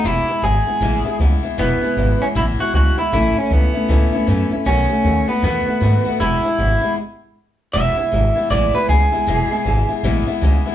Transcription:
X:1
M:4/4
L:1/8
Q:"Swing" 1/4=156
K:E
V:1 name="Clean electric guitar"
E2 G4 z2 | B,3 C E F F E | E C B,4- B, z | C3 B, B,4 |
E4 z4 | e4 =d B G2- | G4 z4 |]
V:2 name="Steel-string acoustic guitar"
[E,,B,,E,G,B,E] [E,G,B,E] [E,G,B,E] [E,G,B,E] [E,,B,,E,G,B,E] [E,G,B,E] [E,G,B,E] [E,G,B,E] | [E,,B,,E,G,B,E] [E,G,B,E] [E,G,B,E] [E,G,B,E] [E,,B,,E,G,B,E] [E,G,B,E] [E,G,B,E] [E,G,B,E] | [A,,E,A,CE] [A,CE] [E,A,CE] [A,CE] [A,,E,A,CE] [A,CE] [E,A,CE] [A,CE] | [B,,D,A,B,F] [A,B,F] [D,A,B,F] [A,B,F] [B,,D,A,B,F] [A,B,F] [D,A,B,F] [A,B,F] |
[E,,B,,E,G,B,E] [E,G,B,E] [E,G,B,E] [E,G,B,E] z4 | [E,,B,,E,G,B,E] [E,G,B,E] [E,G,B,E] [E,G,B,E] [E,,B,,E,G,B,E] [E,G,B,E] [E,G,B,E] [E,G,B,E] | [E,,B,,E,G,B,E] [E,G,B,E] [E,G,B,E] [E,G,B,E] [E,,B,,E,G,B,E] [E,G,B,E] [E,G,B,E] [E,G,B,E] |]
V:3 name="Upright bass" clef=bass
E,,, z G,,, z A,,, z C,, z | E,,, z G,,, z A,,, z C,, z | A,,, z C,, z C,, z F,, z | B,,, z D,, z E,, z G,, z |
E,,, z G,,, z4 z | E,,, z G,,, z A,,, z C,, z | E,,, z G,,, z A,,, z C,, z |]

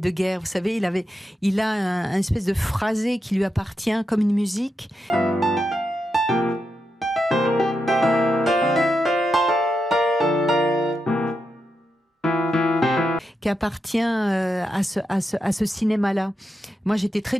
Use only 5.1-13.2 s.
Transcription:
X:1
M:4/4
L:1/8
Q:1/4=207
K:F
V:1 name="Grand piano"
e z a g f3 a | g z4 g e c | B G z [Gceg] [EBce]3 [Fcdf]- | [Fcdf] [Ee]2 [Fcdf]2 [cfac'] [Adfa]2- |
[Adfa] [Bdfb]2 [Aa]2 [Bdfb]3 | z8 | z [E,EF]2 [E,EF]2 [C,Cc] [E,EF]2 |]
V:2 name="Grand piano" clef=bass
[G,,F,=B,]3 z4 z | [C,F,B,] z6 [C,E,B,]- | [C,E,B,]4 [C,E,B,]3 z | [D,F,C] z6 z |
z3 [D,F,D]4- [D,F,D] | z [C,E,B,] z6 | z8 |]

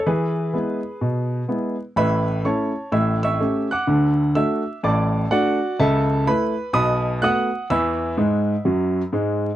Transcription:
X:1
M:4/4
L:1/8
Q:"Swing" 1/4=126
K:A
V:1 name="Grand piano"
[GB]6- [GB] z | [Beb]2 [cac']2 [ee'] [ec'e']2 [fd'f']- | [fd'f']2 [ee']2 [dad']2 [Fdf]2 | [Aea]2 [Bb]2 [^db^d']2 [fd'f']2 |
[ebe']6 z2 |]
V:2 name="Grand piano" clef=bass
E,2 [G,B,E]2 B,,2 [G,B,E]2 | [A,,,A,,]2 [A,CE]2 [A,,,A,,]2 [A,C=G]2 | [D,,D,]2 [A,DF]2 [A,,,A,,]2 [A,D]2 | [C,,C,]2 [A,E]2 [B,,,B,,]2 [A,B,F]2 |
[E,,E,]2 [G,,G,]2 [F,,F,]2 [G,,G,]2 |]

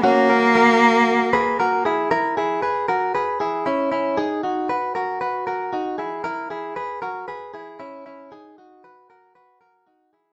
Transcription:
X:1
M:4/4
L:1/8
Q:1/4=116
K:B
V:1 name="Clean electric guitar"
[CF] [FA] [FA]3 [GB] [FA] [EG] | [EA] [EG] [GB] [FA] [GB] [EG] [CE] [CE] | [DG] [DF] [FB] [FA] [FB] [FA] [DF] [EG] | [EA] [EG] [GB] [FA] [GB] [EG] [CE] [CE] |
[DG] [DF] [FB] [FA] [FB] [FA] [DF] [EG] |]
V:2 name="Cello"
A,6- A, z | z8 | z8 | z8 |
z8 |]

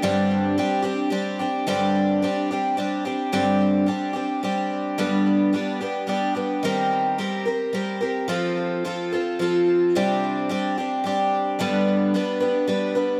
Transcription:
X:1
M:3/4
L:1/8
Q:1/4=109
K:Gmix
V:1 name="Twelve-string acoustic guitar"
[G,,D,G,CDG]2 [G,CDG] [G,CDG] [G,CDG] [G,CDG] | [G,,D,G,CDG]2 [G,CDG] [G,CDG] [G,CDG] [G,CDG] | [G,,D,G,CDG]2 [G,CDG] [G,CDG] [G,CDG]2 | [G,,D,G,B,DG]2 [G,B,DG] [G,B,DG] [G,B,DG] [G,B,DG] |
[_E,G,CG_B]2 [G,CGB] [CGB] [G,CGB] [CGB] | [F,CFA]2 [F,CFA] [CFA] [F,CFA]2 | [C,G,CDG]2 [G,CDG] [CDG] [G,CDG]2 | [G,,D,G,B,DB]2 [G,B,DB] [G,B,DB] [G,B,DB] [G,B,DB] |]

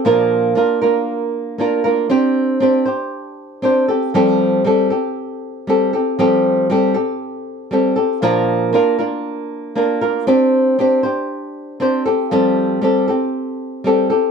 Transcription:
X:1
M:4/4
L:1/8
Q:1/4=117
K:F
V:1 name="Nylon-string guitar"
[B,,F,B,DFB]2 [B,DFB] [B,DFB]3 [B,DFB] [B,DFB] | [CDGc]2 [CDGc] [DGc]3 [CDGc] [CGA] | [F,G,CGA]2 [G,CGA] [CGA]3 [G,CGA] [CGA] | [F,G,CGA]2 [G,CGA] [CGA]3 [G,CGA] [CGA] |
[B,,F,B,DFB]2 [B,DFB] [B,DFB]3 [B,DFB] [B,DFB] | [CDGc]2 [CDGc] [DGc]3 [CDGc] [CGA] | [F,G,CGA]2 [G,CGA] [CGA]3 [G,CGA] [CGA] |]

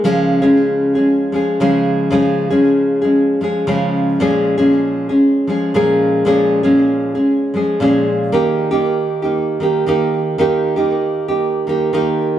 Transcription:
X:1
M:4/4
L:1/16
Q:1/4=116
K:Dblyd
V:1 name="Nylon-string guitar"
[D,F,A,DA]3 [D,F,A,DA]4 [A,DA]3 [F,A,DA]2 [D,F,A,DA]4 | [D,F,A,DA]3 [D,F,A,DA]4 [A,DA]3 [F,A,DA]2 [D,F,A,DA]4 | [B,,F,A,DA]3 [B,,F,A,DA]4 [A,DA]3 [F,A,DA]2 [B,,F,A,DA]4 | [B,,F,A,DA]3 [B,,F,A,DA]4 [A,DA]3 [F,A,DA]2 [B,,F,A,DA]4 |
[E,B,EG]3 [E,B,EG]4 [B,EG]3 [E,B,EG]2 [E,B,EG]4 | [E,B,EG]3 [E,B,EG]4 [B,EG]3 [E,B,EG]2 [E,B,EG]4 |]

